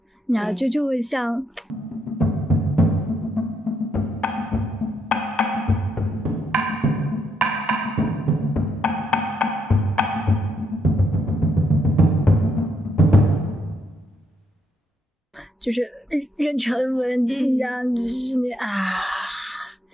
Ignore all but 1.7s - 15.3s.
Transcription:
1.91 taiko high medium
2.06 taiko high medium
2.20 taiko low-mid medium
2.20 taiko mid medium
2.20 taiko high medium
2.50 taiko low-mid medium
2.50 taiko mid medium
2.50 taiko high medium
2.78 taiko low-mid loud
2.78 taiko mid loud
2.78 taiko high medium
3.08 taiko high medium
3.22 taiko high medium
3.36 taiko high medium
3.66 taiko high medium
3.80 taiko high medium
3.95 taiko low-mid medium
3.95 taiko high medium
4.23 taiko rim medium
4.23 taiko high medium
4.38 taiko high medium
4.52 taiko low-mid medium
4.52 taiko high medium
4.81 taiko high medium
5.11 taiko rim medium
5.11 taiko high medium
5.40 taiko rim medium
5.40 taiko high medium
5.55 taiko high medium
5.68 taiko low-mid medium
5.68 taiko high medium
5.98 taiko low-mid loud
5.98 taiko high medium
6.11 taiko high soft
6.26 taiko mid loud
6.26 taiko high medium
6.54 taiko rim medium
6.54 taiko high medium
6.69 taiko high medium
6.84 taiko mid medium
6.84 taiko high medium
7.12 taiko high medium
7.41 taiko rim medium
7.41 taiko high medium
7.69 taiko rim medium
7.69 taiko high soft
7.85 taiko high soft
7.99 taiko mid loud
7.99 taiko high medium
8.27 taiko mid medium
8.27 taiko high soft
8.42 taiko high soft
8.56 taiko low-mid loud
8.56 taiko high medium
8.84 taiko rim medium
8.84 taiko high medium
8.99 taiko high medium
9.13 taiko rim medium
9.13 taiko high medium
9.41 taiko rim medium
9.41 taiko high medium
9.70 taiko low-mid loud
9.70 taiko high medium
9.99 taiko rim medium
9.99 taiko high medium
10.15 taiko high soft
10.27 taiko low-mid loud
10.27 taiko high medium
10.58 taiko high soft
10.71 taiko high soft
10.85 taiko low-mid medium
10.85 taiko mid medium
10.85 taiko high medium
10.99 taiko low-mid medium
10.99 taiko mid medium
11.13 taiko low-mid medium
11.13 taiko mid medium
11.13 taiko high medium
11.27 taiko low-mid medium
11.27 taiko mid medium
11.27 taiko high medium
11.42 taiko low-mid medium
11.42 taiko mid medium
11.42 taiko high medium
11.56 taiko low-mid medium
11.56 taiko mid medium
11.70 taiko low-mid medium
11.70 taiko mid medium
11.70 taiko high medium
11.85 taiko low-mid medium
11.85 taiko mid medium
11.85 taiko high medium
11.99 taiko low-mid loud
11.99 taiko mid loud
11.99 taiko high medium
12.27 taiko low-mid loud
12.27 taiko mid medium
12.27 taiko high medium
12.43 taiko high medium
12.57 taiko high medium
12.85 taiko high medium
12.98 taiko low-mid loud
12.98 taiko mid loud
12.98 taiko high medium
13.13 taiko low-mid loud
13.13 taiko mid loud
13.13 taiko high medium

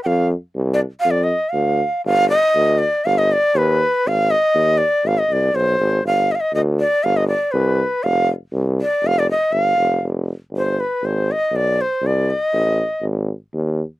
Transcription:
0.03 0.33 F2 loud
0.03 0.27 F5 medium
0.03 0.08 G5 medium
0.55 0.82 C2 loud
0.74 0.80 D5 medium
1.00 1.12 F5 loud
1.05 1.32 F2 medium
1.11 1.25 D5 medium
1.24 1.51 D#5 medium
1.50 1.81 D2 medium
1.50 2.02 F5 medium
2.05 2.32 G1 loud
2.05 2.28 F5 loud
2.29 2.80 D#5 loud
2.55 2.82 D2 loud
2.78 3.07 D5 loud
3.05 3.32 G1 medium
3.05 3.20 F5 loud
3.18 3.34 D#5 medium
3.32 3.58 D5 loud
3.55 3.82 D#2 loud
3.55 4.09 B4 medium
4.05 4.32 G#1 medium
4.05 4.32 F5 loud
4.31 4.79 D#5 medium
4.54 4.82 D#2 medium
4.78 5.08 D5 medium
5.05 5.18 G#1 loud
5.05 5.20 F5 medium
5.18 5.34 D#5 medium
5.30 5.51 C2 medium
5.30 5.57 D5 medium
5.54 5.76 B1 medium
5.54 6.04 C5 medium
5.80 6.01 G#1 medium
6.04 6.31 G1 medium
6.04 6.33 F5 medium
6.31 6.37 D#5 medium
6.31 6.42 F5 medium
6.40 6.53 D#5 medium
6.54 6.81 D2 loud
6.54 6.61 D#5 medium
6.80 7.05 D5 medium
7.04 7.31 G1 loud
7.04 7.18 F5 medium
7.17 7.27 D#5 medium
7.28 7.53 D5 medium
7.52 7.81 C2 loud
7.52 8.05 B4 medium
8.03 8.31 F1 loud
8.03 8.28 F5 medium
8.52 8.80 C2 loud
8.81 9.08 D5 medium
9.02 9.30 F1 medium
9.07 9.20 F5 loud
9.19 9.29 D5 medium
9.31 9.54 D#5 medium
9.51 9.75 G1 medium
9.51 10.03 F5 medium
9.77 10.00 F1 medium
10.03 10.30 F1 medium
10.51 10.79 G1 medium
10.57 10.81 C5 medium
10.80 11.07 B4 medium
11.02 11.30 G#1 medium
11.02 11.33 C5 medium
11.31 11.57 D#5 medium
11.51 11.80 B1 medium
11.56 11.83 D5 medium
11.81 12.08 C5 medium
12.02 12.30 C2 medium
12.06 12.32 D5 medium
12.30 13.05 D#5 medium
12.53 12.81 A1 medium
13.01 13.30 G#1 medium
13.53 13.81 D#2 medium

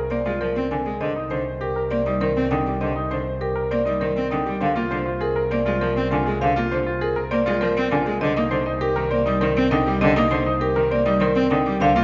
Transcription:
0.00 0.85 C2 medium
0.00 0.16 A#4 medium
0.11 0.22 A#3 medium
0.11 0.31 C5 medium
0.11 0.31 D5 medium
0.26 0.37 G#3 medium
0.26 0.46 F4 medium
0.41 0.52 F3 medium
0.41 0.61 A#4 medium
0.41 0.61 C5 medium
0.56 0.76 C4 medium
0.56 0.67 C4 medium
0.71 0.83 D3 medium
0.71 0.91 G#5 medium
0.86 0.97 G#3 medium
0.86 1.06 G#4 medium
1.01 4.45 C2 medium
1.01 1.12 D3 medium
1.01 1.20 C5 medium
1.01 1.21 D#5 medium
1.16 1.36 D#4 medium
1.31 1.42 D3 medium
1.31 1.51 C5 medium
1.61 1.81 G4 medium
1.61 1.81 A#4 medium
1.76 1.96 A#4 medium
1.91 2.02 A#3 medium
1.91 2.11 C5 medium
1.91 2.11 D5 medium
2.06 2.17 G3 medium
2.06 2.26 D#4 medium
2.21 2.32 D#3 medium
2.21 2.41 A#4 medium
2.21 2.41 C5 medium
2.36 2.47 C4 medium
2.36 2.56 C4 medium
2.51 2.62 D3 medium
2.51 2.71 D#4 medium
2.51 2.71 G5 medium
2.66 2.78 G3 medium
2.66 2.86 G4 medium
2.81 2.92 D3 medium
2.81 3.01 C5 medium
2.81 3.01 D#5 medium
2.96 3.16 D#4 medium
3.11 3.23 D3 medium
3.11 3.31 C5 medium
3.41 3.61 G4 medium
3.41 3.61 A#4 medium
3.56 3.75 A#4 medium
3.71 3.83 A#3 medium
3.71 3.91 C5 medium
3.71 3.91 D5 medium
3.85 3.98 G3 medium
3.85 4.05 D#4 medium
4.00 4.13 D#3 medium
4.00 4.21 A#4 medium
4.00 4.20 C5 medium
4.16 4.36 C4 medium
4.16 4.28 C4 medium
4.30 4.43 D3 medium
4.30 4.50 D#4 medium
4.30 4.51 G5 medium
4.45 4.57 G3 medium
4.45 4.65 G4 medium
4.60 8.05 C2 medium
4.60 4.72 D3 loud
4.60 4.80 C5 medium
4.60 4.81 F5 medium
4.76 4.87 A#3 medium
4.76 4.96 F4 medium
4.91 5.02 D3 medium
4.91 5.11 C5 medium
5.06 5.26 F4 medium
5.21 5.41 G#4 medium
5.21 5.41 A#4 medium
5.36 5.56 A#4 medium
5.51 5.62 A#3 medium
5.51 5.71 C5 medium
5.51 5.71 D5 medium
5.66 5.78 G#3 medium
5.66 5.86 F4 medium
5.81 5.93 F3 medium
5.81 6.01 A#4 medium
5.81 6.01 C5 medium
5.96 6.16 C4 medium
5.96 6.08 C4 medium
6.11 6.23 D3 medium
6.11 6.31 F4 medium
6.11 6.31 G#5 medium
6.26 6.38 G#3 medium
6.26 6.46 G#4 medium
6.41 6.53 D3 loud
6.41 6.61 C5 medium
6.41 6.61 F5 loud
6.56 6.68 A#3 medium
6.56 6.76 F4 loud
6.71 6.83 D3 medium
6.71 6.91 C5 medium
6.86 7.06 F4 medium
7.01 7.21 G#4 loud
7.01 7.21 A#4 medium
7.16 7.36 A#4 medium
7.31 7.43 A#3 medium
7.31 7.51 C5 medium
7.31 7.51 D5 medium
7.46 7.58 G#3 medium
7.46 7.66 F4 loud
7.61 7.73 F3 medium
7.61 7.81 A#4 medium
7.61 7.81 C5 medium
7.76 7.96 C4 medium
7.76 7.88 C4 loud
7.91 8.03 D3 medium
7.91 8.11 F4 medium
7.91 8.11 G#5 medium
8.06 8.18 G#3 medium
8.06 8.26 G#4 medium
8.21 11.65 C2 medium
8.21 8.33 D3 loud
8.21 8.41 C5 medium
8.21 8.41 D#5 loud
8.36 8.48 A#3 medium
8.36 8.56 D#4 medium
8.51 8.63 D3 medium
8.51 8.71 C5 medium
8.66 8.86 D#4 medium
8.81 9.01 G4 loud
8.81 9.01 A#4 medium
8.96 9.08 D#3 medium
8.96 9.16 A#4 medium
9.11 9.23 A#3 medium
9.11 9.30 C5 medium
9.11 9.31 D5 medium
9.26 9.38 G3 medium
9.26 9.46 D#4 medium
9.41 9.53 D#3 medium
9.41 9.61 A#4 medium
9.41 9.61 C5 medium
9.56 9.76 C4 medium
9.56 9.68 C4 loud
9.71 9.83 D3 medium
9.71 9.91 D#4 loud
9.71 9.91 G5 medium
9.86 9.98 G3 medium
9.86 10.06 G4 medium
10.01 10.13 D3 loud
10.01 10.21 C5 medium
10.01 10.21 D#5 loud
10.16 10.27 A#3 medium
10.16 10.36 D#4 loud
10.31 10.42 D3 medium
10.31 10.51 C5 loud
10.31 10.51 C5 medium
10.46 10.66 D#4 medium
10.61 10.81 G4 loud
10.61 10.81 A#4 medium
10.76 10.87 D#3 medium
10.76 10.96 A#4 medium
10.91 11.02 A#3 loud
10.91 11.11 C5 medium
10.91 11.11 D5 loud
11.06 11.17 G3 medium
11.06 11.26 D#4 loud
11.20 11.32 D#3 medium
11.20 11.41 A#4 medium
11.20 11.41 C5 medium
11.35 11.47 C4 loud
11.35 11.56 C4 medium
11.50 11.62 D3 medium
11.50 11.71 D#4 medium
11.50 11.71 G5 medium
11.66 11.77 G3 medium
11.66 11.86 G4 medium
11.80 12.04 C2 medium
11.80 11.92 D3 loud
11.80 12.01 C5 medium
11.80 12.01 F5 loud
11.96 12.04 A#3 medium
11.96 12.04 F4 loud

